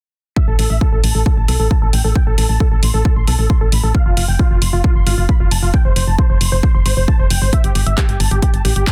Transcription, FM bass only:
0.48 0.57 A1 medium
0.59 0.68 A1 loud
0.70 0.79 A1 medium
0.93 1.02 A1 medium
1.04 1.13 A1 loud
1.15 1.24 A1 medium
1.37 1.46 A1 medium
1.48 1.58 B1 medium
1.60 1.69 A1 medium
1.82 1.91 A1 medium
1.93 2.02 A1 loud
2.04 2.14 A1 medium
2.27 2.36 A1 medium
2.38 2.47 A1 medium
2.49 2.58 A1 medium
2.72 2.81 A1 medium
2.83 2.92 A1 medium
2.94 3.03 A1 medium
3.16 3.26 A1 medium
3.28 3.37 B1 medium
3.39 3.48 A1 medium
3.61 3.70 A1 medium
3.72 3.81 A1 loud
3.84 3.93 A1 medium
4.06 4.15 F1 medium
4.17 4.26 F1 medium
4.28 4.37 F1 medium
4.51 4.60 F1 medium
4.62 4.71 F1 loud
4.73 4.82 F1 medium
4.95 5.05 F1 medium
5.07 5.16 G1 loud
5.18 5.27 F1 medium
5.40 5.49 F1 medium
5.51 5.61 F1 medium
5.63 5.72 F1 medium
5.85 5.94 F1 medium
5.96 6.05 F1 loud
6.07 6.17 F1 medium
6.30 6.39 F1 medium
6.41 6.50 F1 medium
6.52 6.61 F1 medium
6.75 6.84 F1 medium
6.86 6.95 G1 medium
6.97 7.06 F1 medium
7.19 7.28 F1 medium
7.31 7.40 F1 loud
7.42 7.51 G1 medium
7.64 7.73 G1 medium
7.75 7.84 G1 loud
7.86 7.96 G1 medium
8.09 8.18 G1 medium
8.20 8.29 G1 loud
8.31 8.40 G1 medium
8.54 8.63 G1 medium
8.65 8.74 A1 loud
8.76 8.85 G1 medium

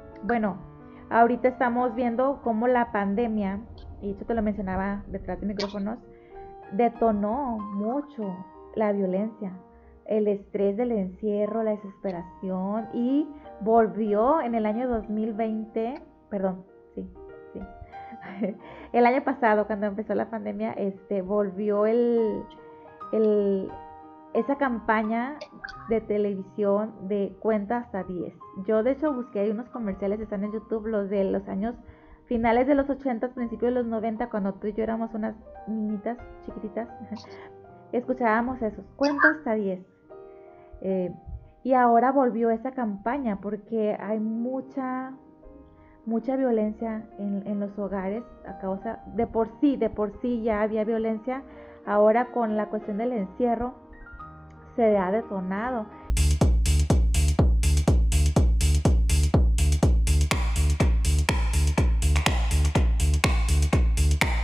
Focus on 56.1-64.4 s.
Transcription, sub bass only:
56.17 56.33 D2 medium
56.66 56.82 D2 loud
57.14 57.31 D2 medium
57.63 57.80 D2 medium
58.12 58.28 D2 medium
58.61 58.77 D2 medium
59.09 59.26 D2 medium
59.58 59.75 D2 medium
60.07 60.24 D2 medium
60.56 60.72 D2 loud
61.05 61.21 D2 medium
61.53 61.70 D2 medium
62.02 62.19 D2 medium
62.51 62.67 D2 loud
63.00 63.16 D2 medium
63.48 63.65 D2 medium
63.97 64.14 D2 medium

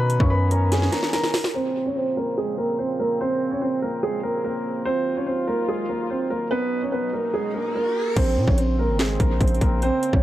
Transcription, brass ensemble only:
0.00 1.37 D#3 medium
0.00 1.37 B3 medium
0.00 1.37 C#4 medium
1.54 4.82 A#2 medium
1.54 4.82 C#3 medium
1.54 4.82 F3 medium
1.54 4.82 C4 medium
4.86 6.49 D#2 medium
4.86 6.49 D#3 medium
4.86 7.99 F#3 medium
4.86 6.49 F4 medium
6.51 7.99 B2 medium
6.51 7.99 C#4 medium
6.51 7.99 D#4 medium
8.16 10.22 C#3 medium
8.16 10.22 A#3 medium
8.16 10.22 C4 medium

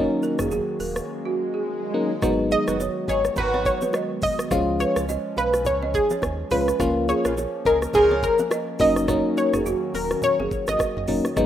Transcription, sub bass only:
0.39 0.60 F#1 medium
0.80 1.01 D#1 medium
2.23 2.56 G#1 loud
2.68 2.89 F#1 medium
3.08 3.30 G#1 medium
3.37 3.71 G#1 loud
4.51 4.85 C#2 loud
4.96 5.18 C#2 medium
5.37 5.67 B1 medium
5.66 5.99 C#2 loud
6.23 6.44 D#2 medium
6.51 6.73 C#2 loud
6.80 7.14 C#2 loud
7.25 7.46 A#1 loud
7.66 7.87 C#2 medium
7.94 8.28 C#2 loud
8.80 9.23 F#1 loud
9.53 9.75 F#1 medium
9.94 10.15 D#1 medium
10.39 10.48 F#1 medium
10.68 10.77 G#1 medium
10.96 11.05 F#1 medium
11.08 11.21 F#1 loud
11.37 11.46 G#1 loud

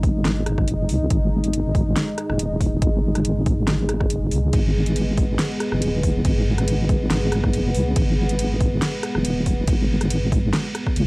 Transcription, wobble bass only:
0.00 0.24 G#1 loud
0.25 0.69 G#1 loud
0.68 0.91 F#1 medium
0.89 1.09 C#2 loud
1.11 1.95 G#1 loud
2.30 2.38 F#1 loud
2.39 2.81 D#1 medium
2.82 3.66 G#1 loud
3.68 4.12 G#1 loud
4.10 4.33 F#1 medium
4.32 4.52 C#2 loud
4.54 5.38 G#1 loud
5.72 5.81 F#1 loud
5.82 6.24 D#1 loud
6.25 7.09 G#1 loud
7.11 7.55 G#1 loud
7.53 7.76 F#1 medium
7.75 7.95 C#2 loud
7.96 8.81 G#1 loud
9.15 9.24 F#1 loud
9.25 9.67 D#1 loud
9.68 10.52 G#1 loud
10.96 11.06 C#2 loud

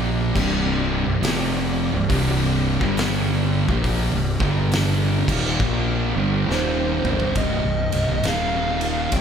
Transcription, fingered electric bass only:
0.00 0.31 A#1 loud
0.36 1.03 C1 medium
1.06 1.20 C1 medium
1.21 1.89 F1 medium
1.93 2.08 C1 medium
2.09 2.77 C1 loud
2.81 3.64 G1 loud
3.69 4.09 A#1 loud
4.11 4.38 C1 medium
4.41 5.24 G1 medium
5.27 5.57 D#1 loud
5.60 6.12 A#1 medium
6.16 6.45 G1 loud
6.48 7.00 D#1 loud
7.03 7.33 G1 loud
7.36 7.62 C1 medium
7.63 7.90 C1 medium
7.93 8.07 C1 medium
8.09 8.23 C1 medium
8.24 9.09 D#1 medium
9.12 9.21 C1 medium

